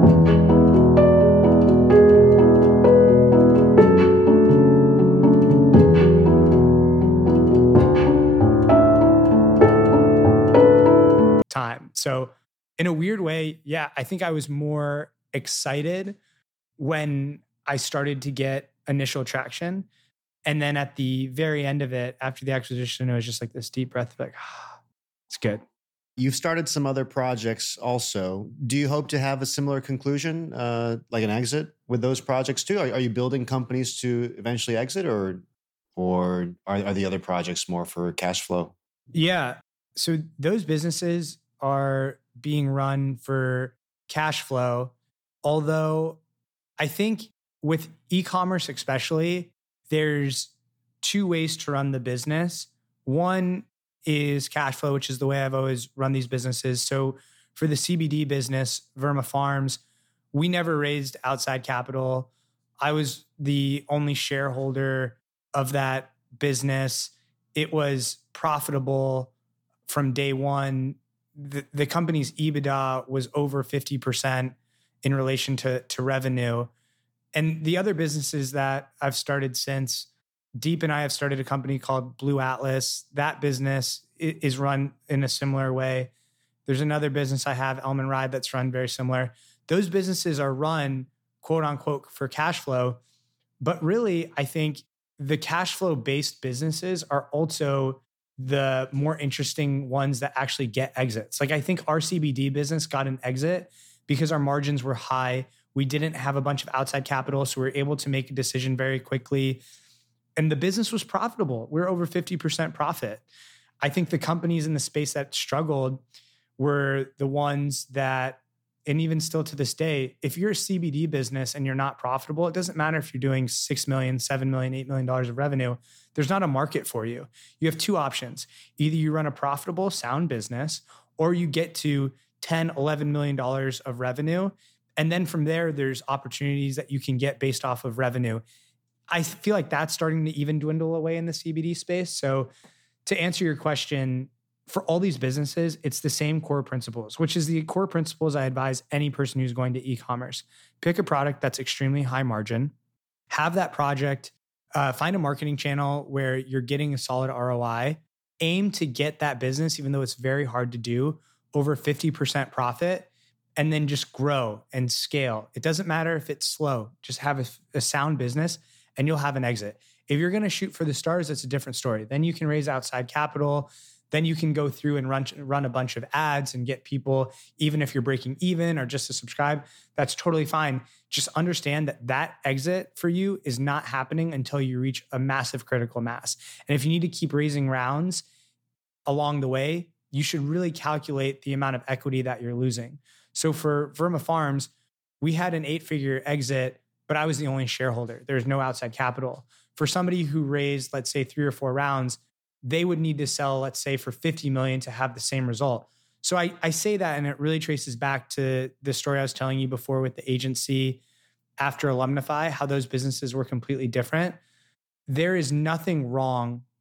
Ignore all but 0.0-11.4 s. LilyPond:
<<
  \new Staff \with { instrumentName = "Felt piano" } { \time 4/4 \key d \lydian \tempo 4 = 64 r4 d''4 gis'4 b'4 | a'2 gis'4. r8 | r4 e''4 a'4 b'4 | }
  \new Staff \with { instrumentName = "Felt piano" } { \clef bass \time 4/4 \key d \lydian e,16 gis16 <b e'>16 b,8 gis16 <b e'>16 b,16 gis16 b,16 <b e'>16 gis8 b,16 <b e'>16 gis16 | fis,16 fis16 <a d'>16 cis8 fis16 <a d'>16 cis16 e,16 fis16 <b e'>16 b,8 fis16 <b e'>16 b,16 | \tuplet 3/2 { d,8 d'8 a,8 d'8 e'8 a8 a,8 d'8 a,8 d'8 e'8 a8 } | }
>>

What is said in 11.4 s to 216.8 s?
time. So in a weird way, yeah, I think I was more excited when I started to get initial traction. And then at the very end of it, after the acquisition, it was just like this deep breath like, ah, it's good. You've started some other projects also. Do you hope to have a similar conclusion, uh, like an exit with those projects too? Are, are you building companies to eventually exit or or are, are the other projects more for cash flow? Yeah. So those businesses are being run for cash flow. Although I think with e commerce, especially, there's two ways to run the business. One is cash flow, which is the way I've always run these businesses. So for the CBD business, Verma Farms, we never raised outside capital. I was the only shareholder of that business. It was profitable from day one. The, the company's EBITDA was over 50% in relation to, to revenue. And the other businesses that I've started since, Deep and I have started a company called Blue Atlas. That business is run in a similar way. There's another business I have, Elman Ride, that's run very similar. Those businesses are run quote unquote for cash flow. But really, I think the cash flow based businesses are also the more interesting ones that actually get exits. Like I think our CBD business got an exit because our margins were high. We didn't have a bunch of outside capital, so we were able to make a decision very quickly. And the business was profitable. We we're over 50% profit. I think the companies in the space that struggled were the ones that, and even still to this day, if you're a CBD business and you're not profitable, it doesn't matter if you're doing $6 million, $7 million, $8 million of revenue, there's not a market for you. You have two options. Either you run a profitable, sound business, or you get to 10, 11 million dollars of revenue. And then from there, there's opportunities that you can get based off of revenue. I feel like that's starting to even dwindle away in the CBD space. So to answer your question, for all these businesses, it's the same core principles, which is the core principles I advise any person who's going to e commerce. Pick a product that's extremely high margin, have that project, uh, find a marketing channel where you're getting a solid ROI, aim to get that business, even though it's very hard to do, over 50% profit, and then just grow and scale. It doesn't matter if it's slow, just have a, a sound business and you'll have an exit. If you're going to shoot for the stars, that's a different story. Then you can raise outside capital. Then you can go through and run, run a bunch of ads and get people, even if you're breaking even or just to subscribe, that's totally fine. Just understand that that exit for you is not happening until you reach a massive critical mass. And if you need to keep raising rounds along the way, you should really calculate the amount of equity that you're losing. So for Verma Farms, we had an eight figure exit but I was the only shareholder. There's no outside capital. For somebody who raised, let's say, three or four rounds, they would need to sell, let's say, for 50 million to have the same result. So I, I say that, and it really traces back to the story I was telling you before with the agency after Alumnify, how those businesses were completely different. There is nothing wrong.